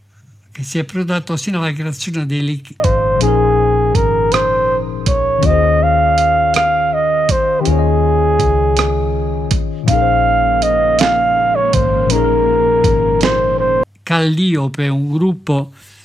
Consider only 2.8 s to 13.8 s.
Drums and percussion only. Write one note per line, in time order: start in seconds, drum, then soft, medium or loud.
2.84 kick medium
2.84 closed hi-hat medium
3.21 closed hi-hat medium
3.95 kick medium
3.95 closed hi-hat medium
4.32 cross-stick loud
4.32 closed hi-hat medium
5.06 kick medium
5.06 closed hi-hat medium
5.43 kick medium
5.43 closed hi-hat medium
6.18 closed hi-hat medium
6.54 cross-stick medium
6.54 closed hi-hat medium
7.29 kick medium
7.29 closed hi-hat medium
7.65 closed hi-hat medium
8.39 kick medium
8.39 closed hi-hat soft
8.77 cross-stick loud
8.77 closed hi-hat medium
9.51 kick medium
9.51 closed hi-hat medium
9.88 kick loud
9.88 closed hi-hat medium
10.62 closed hi-hat medium
10.99 snare medium
10.99 closed hi-hat medium
11.73 kick medium
11.73 closed hi-hat medium
12.10 closed hi-hat medium
12.84 kick medium
12.84 closed hi-hat medium
13.21 snare loud
13.21 closed hi-hat medium